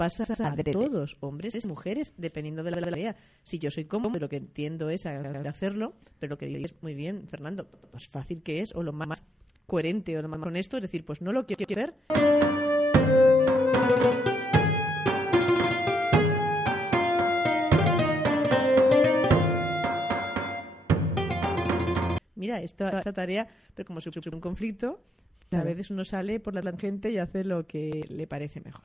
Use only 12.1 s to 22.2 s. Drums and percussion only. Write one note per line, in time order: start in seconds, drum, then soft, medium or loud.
12.14 darbuka tek medium
12.14 frame drum medium
12.28 darbuka ka soft
12.41 darbuka tek medium
12.41 frame drum medium
12.94 frame drum medium
12.94 darbuka dum medium
13.47 darbuka tek medium
13.47 frame drum medium
13.74 darbuka tek medium
13.74 frame drum medium
14.00 darbuka tek medium
14.00 frame drum medium
14.41 darbuka ka soft
14.54 darbuka dum medium
14.54 frame drum medium
15.07 darbuka tek medium
15.07 frame drum medium
15.34 darbuka tek medium
15.34 frame drum medium
15.47 darbuka ka soft
15.60 darbuka tek medium
15.60 frame drum medium
16.12 darbuka dum medium
16.12 frame drum medium
16.66 darbuka tek medium
16.66 frame drum medium
16.93 darbuka tek medium
16.93 frame drum medium
17.06 darbuka ka soft
17.19 darbuka tek medium
17.19 frame drum medium
17.71 frame drum medium
17.71 darbuka dum medium
18.25 darbuka tek medium
18.25 frame drum medium
18.51 darbuka tek medium
18.51 frame drum medium
18.65 darbuka ka soft
18.77 darbuka tek medium
18.77 frame drum medium
19.31 frame drum medium
19.31 darbuka dum medium
19.57 darbuka ka soft
19.84 darbuka tek medium
19.84 frame drum medium
20.10 darbuka tek medium
20.10 frame drum medium
20.36 darbuka tek medium
20.36 frame drum medium
20.77 darbuka ka soft
20.90 frame drum medium
20.90 darbuka dum medium
21.43 darbuka tek medium
21.43 frame drum medium
21.69 darbuka tek medium
21.69 frame drum medium
21.83 darbuka ka soft
21.97 darbuka tek medium
21.97 frame drum medium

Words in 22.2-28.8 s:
mira, esta, esta tarea, pero como surge un conflicto, a veces uno sale por la tangente y hace lo que le parece mejor.